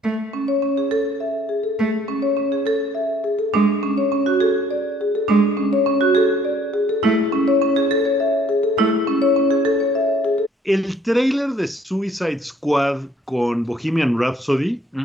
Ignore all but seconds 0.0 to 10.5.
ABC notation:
X:1
M:3/4
L:1/16
Q:1/4=103
K:A
V:1 name="Marimba"
z3 c z2 A z e z G A | z3 c z2 A z e z G A | z3 c z2 A z d z G A | z3 c z2 A z d z G A |
z3 c z2 A c e z G A | z3 c z2 A c e z G A |]
V:2 name="Marimba"
z2 C z C G A z4 z | z2 C z C G A z4 z | D z C z C F G z4 z | D z C z C F G z4 z |
E z C z C G A z4 z | E z C z C G A z4 z |]
V:3 name="Cello"
A, z8 z3 | A, z8 z3 | G, z8 z3 | G, z8 z3 |
A, z8 z3 | A, z8 z3 |]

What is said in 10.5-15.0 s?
el trailer de Suicide Squad con Bohemian Rhapsody,